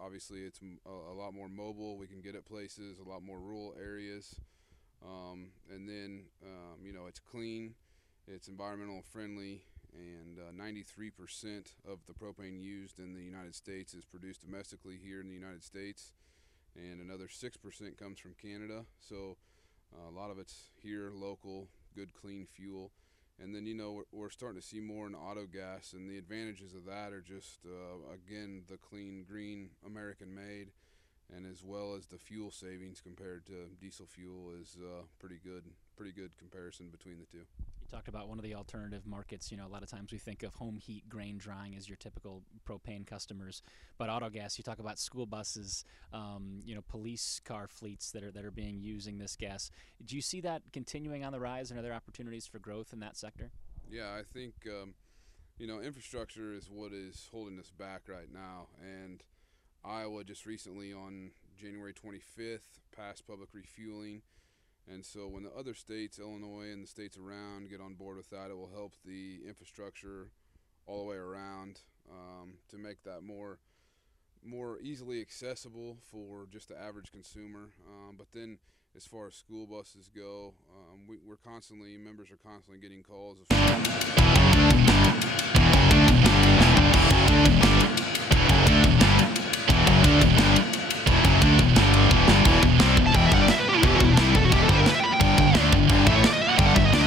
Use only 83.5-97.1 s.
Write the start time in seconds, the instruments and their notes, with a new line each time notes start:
83.50 fingered electric bass G1, distorted electric guitar G2 D3 G3, snare, ride
83.68 ride
83.85 ride
84.01 ride
84.17 fingered electric bass E1, distorted electric guitar E2 B2 E3, kick, ride
84.35 fingered electric bass F#1, distorted electric guitar F#2 C#3 F#3, kick, ride
84.53 fingered electric bass D2, distorted electric guitar D3 A3 D4, kick, ride
84.70 fingered electric bass E1, distorted electric guitar E2 B2, kick, ride
84.87 fingered electric bass G1, distorted electric guitar G2 D3 G3, snare, ride
85.04 ride
85.22 ride
85.39 ride
85.56 fingered electric bass E1, distorted electric guitar E2 B2 E3, kick, ride
85.73 fingered electric bass F#1, distorted electric guitar F#2 C#3 F#3, kick, ride
85.90 fingered electric bass D2, distorted electric guitar D3 A3 D4, kick, ride
86.07 fingered electric bass E1, distorted electric guitar E2 B2, kick, ride
86.23 fingered electric bass G1, distorted electric guitar G2 D3 G3, snare, ride
86.43 ride
86.57 fingered electric bass E1, distorted electric guitar E2 B2 E3, snare
86.75 fingered electric bass G1, distorted electric guitar G2 D3 G3, floor tom
86.92 fingered electric bass E1, distorted electric guitar E2 B2 E3, kick, crash
87.10 fingered electric bass F#1, distorted electric guitar F#2 C#3 F#3, kick, ride
87.26 fingered electric bass D2, distorted electric guitar D3 A3 D4, kick, ride
87.45 fingered electric bass E1, distorted electric guitar E2 B2, kick, ride
87.60 fingered electric bass G1, distorted electric guitar G2 D3 G3, snare, ride
87.80 ride
87.97 ride
88.15 ride
88.31 fingered electric bass E1, distorted electric guitar E2 B2 E3, kick, ride
88.49 fingered electric bass F#1, distorted electric guitar F#2 C#3 F#3, kick, ride
88.66 fingered electric bass D2, distorted electric guitar D3 A3 D4, kick, ride
88.84 fingered electric bass E1, distorted electric guitar E2 B2, kick, ride
89.00 fingered electric bass G1, distorted electric guitar G2 D3 G3, snare, ride
89.19 ride
89.36 ride
89.53 ride
89.69 fingered electric bass E1, distorted electric guitar E2 B2 E3, kick, ride
89.86 fingered electric bass F#1, distorted electric guitar F#2 C#3 F#3, kick, ride
90.03 fingered electric bass D2, distorted electric guitar D3 A3 D4, kick, ride
90.19 fingered electric bass E1, distorted electric guitar E2 B2, kick, ride
90.36 fingered electric bass G1, distorted electric guitar G2 D3 G3, snare, ride
90.56 ride
90.73 ride
90.90 ride
91.07 fingered electric bass E1, distorted electric guitar E2 B2 E3, kick, ride
91.24 fingered electric bass F#1, distorted electric guitar F#2 C#3 F#3, kick, ride
91.42 fingered electric bass D2, distorted electric guitar D3 A3 D4, kick, ride
91.59 fingered electric bass E1, distorted electric guitar E2 B2, kick, ride
91.76 fingered electric bass G1, distorted electric guitar G2 D3 G3, snare, ride
91.94 ride
92.11 fingered electric bass E1, distorted electric guitar E2 B2 E3, kick
92.28 fingered electric bass G1, distorted electric guitar G2 D3 G3, snare
92.45 fingered electric bass E1, distorted electric guitar E2 B2 E3, kick, crash
92.62 fingered electric bass E1, distorted electric guitar E2 B2, kick
92.79 fingered electric bass C2, distorted electric guitar C3 G3 C4, snare, crash
92.97 fingered electric bass E1, distorted electric guitar E2 B2, kick
93.06 lead electric guitar A5
93.14 fingered electric bass E1, distorted electric guitar E2 B2 E3, lead electric guitar G5, kick, crash
93.26 lead electric guitar E5
93.32 fingered electric bass G1, distorted electric guitar G2 D3 G3, lead electric guitar F#5, kick
93.41 lead electric guitar D5
93.48 lead electric guitar E5, snare, crash
93.58 lead electric guitar B4
93.69 lead electric guitar G4
93.77 lead electric guitar E4
93.83 fingered electric bass E1, distorted electric guitar E2 B2 E3, lead electric guitar G4, kick, crash
93.97 fingered electric bass E1, lead electric guitar F#4, kick
94.01 distorted electric guitar E2 B2, lead electric guitar E4
94.11 lead electric guitar D4
94.17 fingered electric bass C2, distorted electric guitar C3 G3 C4, lead electric guitar E4, snare, crash
94.35 fingered electric bass E1, distorted electric guitar E2 B2, lead electric guitar A4, kick
94.45 lead electric guitar F#4
94.52 fingered electric bass E1, distorted electric guitar E2 B2 E3, lead electric guitar G4, kick, crash
94.62 lead electric guitar A4
94.69 fingered electric bass G1, distorted electric guitar G2 D3 G3, lead electric guitar C5, kick
94.80 lead electric guitar A#4
94.86 lead electric guitar B4, snare, crash
94.95 lead electric guitar E5
95.00 lead electric guitar G5 B5
95.12 lead electric guitar G5
95.20 fingered electric bass G1, distorted electric guitar G2 D3 G3, kick, crash
95.38 fingered electric bass G1, distorted electric guitar G2 D3, kick
95.54 fingered electric bass D2, distorted electric guitar D3 A3 D4, snare, crash
95.72 fingered electric bass G1, distorted electric guitar G2 D3, kick
95.89 fingered electric bass G1, distorted electric guitar G2 D3 G3, kick, crash
96.07 fingered electric bass A1, distorted electric guitar A2 E3 A3, lead electric guitar E5, kick
96.15 lead electric guitar C#5
96.24 lead electric guitar D5, snare, crash
96.33 lead electric guitar D#5
96.42 lead electric guitar E5
96.49 lead electric guitar F#5
96.58 fingered electric bass G1, distorted electric guitar G2 D3 G3, lead electric guitar G5, kick, crash
96.67 lead electric guitar F#5
96.75 fingered electric bass G1, distorted electric guitar G2 D3, lead electric guitar E5, kick
96.85 lead electric guitar D#5
96.93 fingered electric bass D2, distorted electric guitar D3 A3 D4, lead electric guitar D5, snare, crash
97.02 lead electric guitar D#5